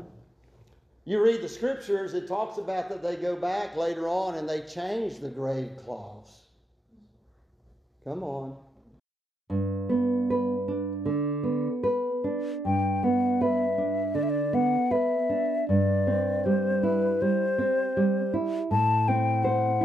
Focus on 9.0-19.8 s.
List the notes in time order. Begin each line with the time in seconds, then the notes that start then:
9.50 G2
9.89 B3
10.30 B4
10.68 D4
11.06 D3
11.43 B3
11.83 B4
12.24 D4
12.65 G2 G5
13.04 B3 F#5
13.41 B4 E5
13.78 D4
14.15 D3 D5
14.23 E5
14.30 D5
14.53 B3 F#5
14.91 B4 E5
15.29 D4
15.68 G2 D5
16.07 C4
16.45 G3 C5
16.83 E4 B4
17.22 G3 C5
17.58 C4
17.97 G3
18.34 E4
18.71 A2 A5
19.08 C4 G5
19.44 C5 F#5
19.81 E4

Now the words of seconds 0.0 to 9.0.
You read the scriptures, it talks about that they go back later on and they change the grave cloths. Come on.